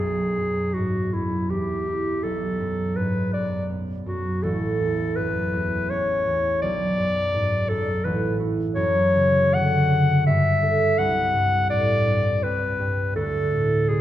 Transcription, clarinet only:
Already playing: G#4
0.74 F#4
1.13 E4
1.50 G4
2.23 A4
2.97 B4
3.33 D5
4.07 F#4
4.43 A4
5.16 B4
5.90 C#5
6.62 D5
7.69 A4
8.05 B4
8.75 C#5
9.55 F#5
10.27 E5
10.99 F#5
11.70 D5
12.43 B4
13.16 A4
13.89 G#4

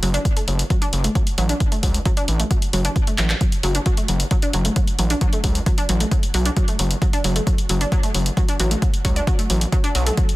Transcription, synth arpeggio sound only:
0.03 F#3
0.14 D4
0.37 A3
0.48 F#3
0.70 F#3
0.82 D4
1.04 A3
1.15 F#3
1.38 F#3
1.49 D4
1.72 A3
1.83 F#3
2.06 F#3
2.17 D4
2.40 A3
2.51 F#3
2.73 F#3
2.85 D4
3.07 A3
3.18 F#3
3.41 F#3
3.63 F#3
3.75 D4
3.86 F#3
3.98 A3
4.09 F#3
4.31 F#3
4.43 D4
4.54 F#3
4.65 A3
4.76 F#3
4.99 F#3
5.10 D4
5.22 F#3
5.33 A3
5.44 F#3
5.67 F#3
5.78 D4
5.89 F#3
6.01 A3
6.12 F#3
6.34 F#3
6.46 D4
6.57 F#3
6.68 A3
6.79 F#3
7.02 F#3
7.13 D4
7.24 F#3
7.36 A3
7.47 F#3
7.70 F#3
7.81 D4
7.92 F#3
8.03 A3
8.15 F#3
8.37 F#3
8.49 D4
8.60 F#3
8.71 A3
8.82 F#3
9.05 F#3
9.16 D4
9.27 F#3
9.39 A3
9.50 F#3
9.72 F#3
9.84 D4
9.95 F#3
10.06 A3
10.18 F#3

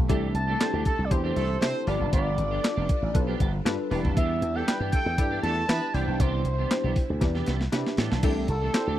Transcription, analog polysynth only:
0.09 D4 E4 G4 A4
0.60 D4 E4 G4 A4
1.11 D4 E4 G4 C5
1.61 D4 E4 G4 A4
1.87 D4 F4 A4 B4
2.63 D4 F4 A4 D5
3.14 D4 F4 A4 B4
3.65 D4 F4 A4 B4
3.91 D4 E4 G4 B4
4.67 D4 E4 G4 B4
5.18 D4 E4 G4 A4
5.69 D4 E4 G4 B4
5.94 D4 E4 G4 C5
6.71 D4 E4 G4 C5
7.21 D4 E4 G4 B4
7.72 D4 E4 G4 B4
8.23 D4 E4 G4 A4
8.74 D4 E4 G4 C5

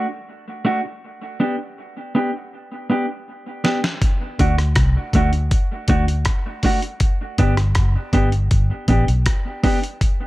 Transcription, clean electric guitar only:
0.65 A3 D4 F#4
0.85 muted clean electric guitar stroke
1.40 B3 D4 G4
2.15 B3 D4 G4
2.90 B3 D4 G4
3.64 B3 D4 G4
4.39 A3 D4 F#4
5.15 A3 D4 F#4
5.89 A3 D4 F#4
6.64 A3 D4 F#4
7.39 B3 D4 G4
8.13 B3 D4 G4
8.88 B3 D4 G4
9.63 B3 D4 G4

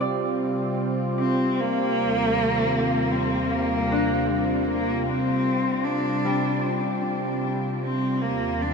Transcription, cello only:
1.18 C4
1.60 A#3
3.11 C4
3.51 A#3
4.29 G3
4.67 A#3
5.07 C4
5.83 D4
7.84 C4
8.22 A#3
8.62 D4

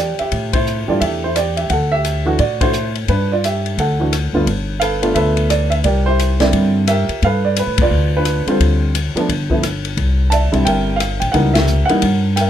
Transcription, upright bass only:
Already playing: E2
0.20 muted upright bass stroke
0.32 A2
0.88 G2
1.01 E2
1.70 D2
2.39 A2
3.08 G2
3.77 D2
4.33 D2
4.47 G1
5.15 D2
5.85 C2
6.53 G2
7.09 muted upright bass stroke
7.22 G2
7.67 A2
7.79 F2
7.91 D2
8.47 muted upright bass stroke
8.60 D2
9.15 muted upright bass stroke
9.29 G1
9.97 C2
10.53 B1
10.66 G1
11.22 A#1
11.34 C#2
11.89 muted upright bass stroke
12.02 G2

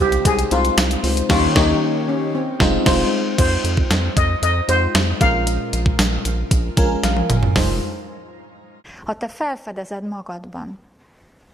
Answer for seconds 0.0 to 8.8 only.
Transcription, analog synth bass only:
0.00 C2
0.25 C2
0.51 C2
0.77 C2
1.03 C#2
1.30 D#2
1.56 D#2
2.60 F1
2.86 F1
3.39 F2
3.64 F2
3.90 F2
4.17 F2
4.42 F2
4.69 F2
4.95 F2
5.21 A#1
5.73 A#1
5.99 A#1
6.25 A#1
6.51 A#1
6.77 A#1
7.04 A#1
7.30 G1
7.56 F1

